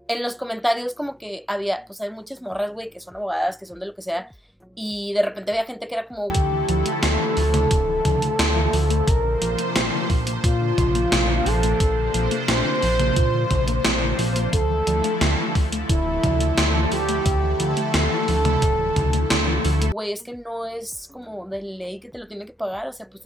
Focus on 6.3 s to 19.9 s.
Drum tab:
HH |x-xxx-oxx-xxx-ox|x-xxx-oxx-xxx-ox|x-xxx-oxx-xxx-ox|x-xxx-oxx-xxx-ox|
SD |----o-------o---|----o-------o---|----o-------o---|----o-------o---|
T2 |-------o--o-----|----------o-----|-------o--o-----|----------o-----|
BD |o-------o-o-----|o-----o-o-o-----|o-------o-o-----|o-----o-o-o-----|

HH |x-xxx-oxx-xxx-ox|
SD |----o-------o---|
T2 |-------o--o-----|
BD |o-------o-o-----|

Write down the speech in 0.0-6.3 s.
en los comentarios como que había, pues hay muchas morras, güey, que son abogadas, que son de lo que sea, y de repente había gente que era como,